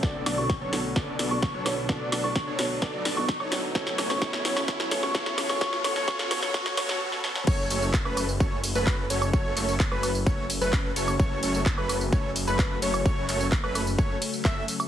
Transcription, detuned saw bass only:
\new Staff \with { instrumentName = "Detuned saw bass" } { \clef bass \time 4/4 \key fis \minor \tempo 4 = 129 b,,8 b,,8. b,,8. b,,8 b,,8. b,,8. | b,,8 b,,8. b,,8. b,,8 b,,8. b,,8. | a,,8 a,,8 a,,8 a,,8 a,,8 a,,8 a,,8 a,,8 | a,,8 a,,8 a,,8 a,,8 a,,8 a,,8 r4 |
fis,,8 fis,,8. fis,,8. fis,,8. fis,,8. fis,,8 | fis,,8 fis,,8. fis,,8. fis,,8. fis,,8. fis,,8 | fis,,8 fis,,8. fis,,8. fis,,8. fis,,8. fis,,8 | fis,,8 fis,,8. fis,,8. fis,,16 r8. fis,,16 r8. | }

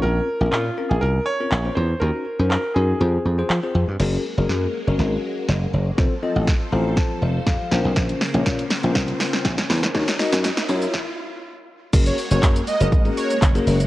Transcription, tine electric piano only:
\new Staff \with { instrumentName = "Tine electric piano" } { \time 4/4 \key ges \lydian \tempo 4 = 121 << { r1 | r1 | r1 | r4. bes''8 a''8 f''8 f''4 |
r1 | r1 | r1 | } \\ { <c' des' f' bes'>8 r16 <c' des' f' bes'>8 r16 <c' des' f' bes'>8. r8 <c' des' f' bes'>16 r16 <c' des' f' c''>8 r16 | <des' ees' ges' bes'>8 r16 <des' ees' ges' c''>8 r16 <des' ees' ges' bes'>8 <c' f' aes' c''>8 r16 <c' f' aes' c''>16 r16 <c' f' aes' c''>8 r16 | <des' ges' aes' bes'>8 r16 <des' ges' aes' bes'>8 r8 <des' ges' aes' bes'>4~ <des' ges' aes' bes'>16 r4 | <c' f' a' c''>16 r16 <c' f' a' ees''>8 r8 <c' f' a' c''>4~ <c' f' a' c''>16 r8. <des' f' bes' c''>8~ |
<des' f' bes' c''>8 r16 <des' f' bes' des''>8 r8 <des' f' bes' c''>4~ <des' f' bes' c''>16 r4 | <ees' ges' bes' des''>16 r16 <ees' ges' bes' ees''>8 r8 <ees' ges' bes' des''>8 r2 | <bes des' ges' aes' bes'>8 r16 <bes des' ges' aes' bes'>8 r8 <bes des' ges' aes' bes'>16 r16 <bes des' ges' aes' bes'>8 r8 <bes des' ges' aes' bes'>8 r16 | } >> }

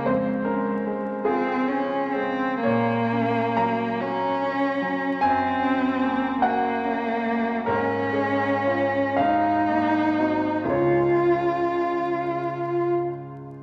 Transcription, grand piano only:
<<
  \new Staff \with { instrumentName = "Grand piano" } { \time 6/8 \key des \major \tempo 4. = 44 c''8 bes'4 aes'4. | des''4 bes''2 | aes''4. ges''4. | bes'8 aes'4 f''4 ees''8 |
des''4. r4. | }
  \new Staff \with { instrumentName = "Grand piano" } { \time 6/8 \key des \major f,8 des'8 aes8 f'8 des'8 aes8 | bes,8 des'8 ges8 ges'8 des'8 ges8 | ges,8 des'8 bes8 ges'8 des'8 bes8 | aes,8 aes8 <des' f'>8 aes,8 bes8 <c' ges'>8 |
<des, aes des' f'>2. | }
>>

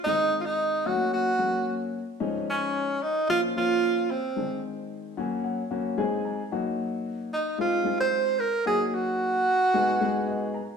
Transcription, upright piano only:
\new Staff \with { instrumentName = "Upright piano" } { \time 4/4 \key ees \dorian \tempo 4 = 112 << { r1 | r1 | r4. aes''8 ges''8 ges''8 aes''8 bes''8 | r1 |
r2. ees''8 bes''8 | } \\ { <ees aes c' ees'>4. <ges a bes des' ges'>4 <ges aes bes des' ges'>4 r8 | <f aes des' ees'>4. r8 <f bes des' f'>8 <f bes des' f'>4 r8 | <ees aes c' d' ees'>4. <ges bes des' ges'>4 <ges bes des' ges'>8 <aes c' ees' aes'>4 | <ges bes ees' ges'>4. r8 <aes c' ees' f'>8 <aes c' ees' f'>4 r8 |
<ges bes ees' ges'>4. r8 <aes ces' ees' aes'>8 <aes ces' ees' aes'>4 r8 | } >> }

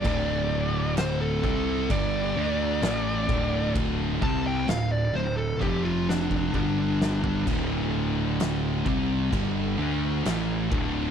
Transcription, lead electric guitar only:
\new Staff \with { instrumentName = "Lead electric guitar" } { \time 4/4 \key d \minor \tempo 4 = 65 d''4 c''16 a'8. d''2 | r8 a''16 g''16 f''16 d''16 c''16 a'16 g'16 f'16 d'8 d'4 | r1 | }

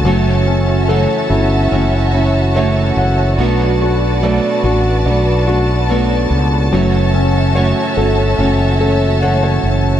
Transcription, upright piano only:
\new Staff \with { instrumentName = "Upright piano" } { \time 4/4 \key fis \phrygian \tempo 4 = 72 << { r2. e''8 fis''8 | r1 | r2. fis''16 cis''8. | } \\ { fis8 cis'8 a'8 e'8 cis'8 e'8 cis''4 | b8 fis'8 d''8 fis'8 d''8 fis'8 b4 | fis8 cis'8 cis''8 a'8 cis'8 a'8 cis''4 | } >> }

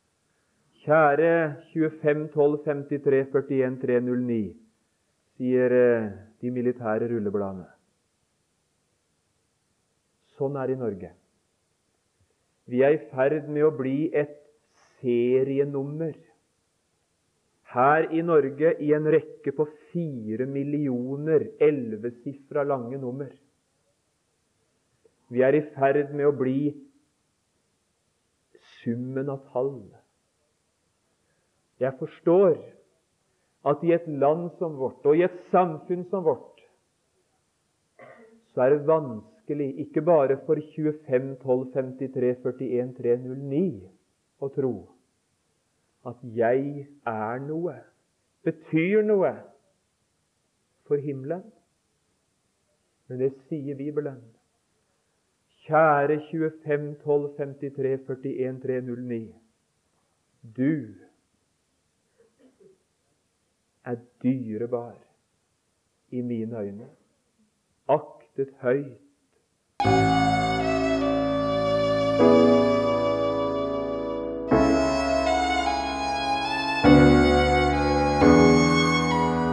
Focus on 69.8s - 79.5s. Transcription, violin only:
\new Staff \with { instrumentName = "Violin" } { \time 12/8 \key e \mixolydian \tempo 4. = 51 fis''4 e''8 d''1 r8 | e''4 fis''8 gis''4 a''8 fis''4 gis''8 cis'''4 b''8 | }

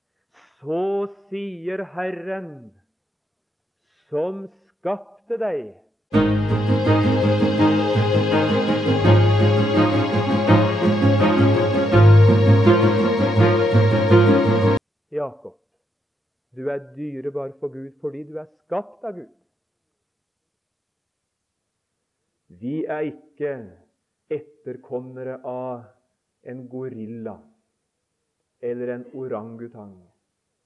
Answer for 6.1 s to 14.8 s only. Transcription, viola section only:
\new Staff \with { instrumentName = "Viola section" } { \clef bass \time 4/4 \key aes \major \tempo 4 = 83 <ees ees'>16 r16 <ees aes>16 <ees c'>16 <ees ees'>16 <ees c'>16 <ees aes>16 <ees c'>16 <ees ees'>16 r16 <ees aes>16 <ees c'>16 <ees ees'>16 <ees c'>16 <ees aes>16 <ees c'>16 | <f ees'>16 r16 <f aes>16 <f des'>16 <f ees'>16 <f des'>16 <f aes>16 <f des'>16 <f ees'>16 r16 <f aes>16 <f des'>16 <f ees'>16 <f des'>16 <f aes>16 <f des'>16 | <f f'>16 r16 <f bes>16 <f des'>16 <f f'>16 <f des'>16 <f bes>16 <f des'>16 <f f'>16 r16 <f bes>16 <f des'>16 <f f'>16 <f des'>16 <f bes>16 <f des'>16 | }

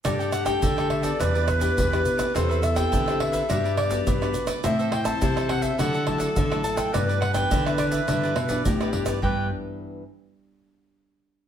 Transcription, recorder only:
\new Staff \with { instrumentName = "Recorder" } { \time 4/4 \key g \major \tempo 4 = 105 g'4 a'4 b'2 | a'2 g'4. r8 | c''2 a'2 | b'2. g'4 |
b'8 r2. r8 | }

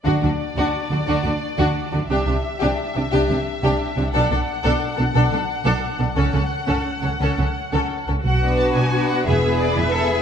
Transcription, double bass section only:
\new Staff \with { instrumentName = "Double bass section" } { \clef bass \time 6/8 \key d \lydian \tempo 4. = 117 d,8 d,8 r8 d,8 r8 d,8 | d,8 d,8 r8 d,8 r8 d,8 | c,8 c,8 r8 c,8 r8 c,8 | c,8 c,8 r8 c,8 r8 c,8 |
b,,8 b,,8 r8 b,,8 r8 b,,8 | b,,8 b,,8 r8 b,,8 r8 b,,8 | cis,8 cis,8 r8 cis,8 r8 cis,8 | cis,8 cis,8 r8 cis,8 r8 cis,8 |
b,,4. b,,4. | e,,4. e,,4. | }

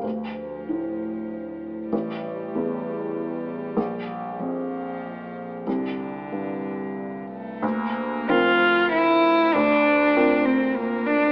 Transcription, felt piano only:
\new Staff \with { instrumentName = "Felt piano" } { \clef bass \time 3/4 \key bes \lydian \tempo 4 = 96 d,4 a,2 | a,,4 e,2 | bes,,4 f,2 | c,4 g,2 |
d,4 <f c' bes'>2 | d,4 <c' f' bes'>2 | }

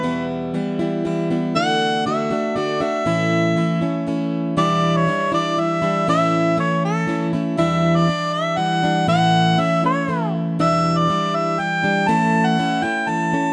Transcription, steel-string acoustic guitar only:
\new Staff \with { instrumentName = "Steel-string acoustic guitar" } { \time 3/4 \key e \dorian \tempo 4 = 120 <e, b, e g b e'>4 <e g b e'>8 <e g b e'>8 <e g b e'>8 <e g b e'>8 | <d a d' fis'>4 <d a d' fis'>8 <a d' fis'>8 <d a d' fis'>8 <a d' fis'>8 | <a, e a cis' e'>4 <e a cis' e'>8 <a cis' e'>8 <e a cis' e'>4 | <e, b, e g d' e'>4 <e g d' e'>8 <e g d' e'>8 <e g d' e'>8 <e g d' e'>8 |
<a, e a cis' e'>4 <e a cis' e'>4 <e a cis' e'>8 <a cis' e'>8 | <e, b, e g d' e'>4 <e g d' e'>4 <e g d' e'>8 <e g d' e'>8 | <a, e a cis' e'>4 <e a cis' e'>8 <a cis' e'>8 <e a cis' e'>4 | <e, b, e g d' e'>4 <e g d' e'>4 <e g d' e'>8 <e g d' e'>8 |
<a, e a cis' e'>4 <e a cis' e'>8 <a cis' e'>8 <e a cis' e'>8 <a cis' e'>8 | }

